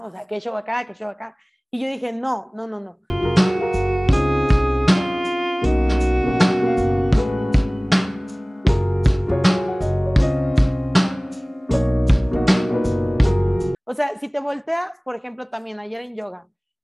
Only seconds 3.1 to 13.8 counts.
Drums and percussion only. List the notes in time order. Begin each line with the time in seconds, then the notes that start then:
3.36 snare, closed hi-hat
3.74 shaker
4.09 kick, closed hi-hat
4.49 kick, shaker
4.88 snare, closed hi-hat
5.25 shaker
5.64 closed hi-hat
5.89 snare
6.00 closed hi-hat, shaker
6.39 snare, closed hi-hat
6.77 shaker
7.13 kick, closed hi-hat
7.53 kick, shaker
7.92 snare, closed hi-hat
8.28 shaker
8.67 kick, closed hi-hat
9.04 kick, shaker
9.43 snare, closed hi-hat
9.81 shaker
10.16 kick, closed hi-hat
10.56 kick, shaker
10.95 snare, closed hi-hat
11.32 shaker
11.71 closed hi-hat
12.07 kick, shaker
12.47 snare, closed hi-hat
12.85 shaker
13.20 kick, closed hi-hat
13.60 shaker